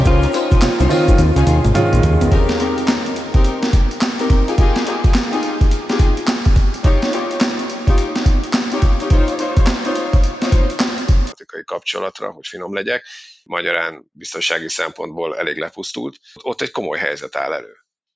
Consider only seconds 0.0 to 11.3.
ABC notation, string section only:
X:1
M:4/4
L:1/16
Q:"Swing 16ths" 1/4=106
K:Fm
V:1 name="String section"
[DEFc] z [DEFc] z2 [DEFc] z3 [DEFA] z6 | [CEGB] z [CEGB] z4 [CEGB] z4 z [CEGB] z [EFGA] | [EFGA] z [EFGA] z2 [EFGA] z3 [EFGA] z6 | [EFGd] z [EFGd] z4 [EFGd] z4 z [EFGd] z [EFGd] |
[EFcd] z [EFcd] z2 [EFcd] z3 [EFcd] z6 |]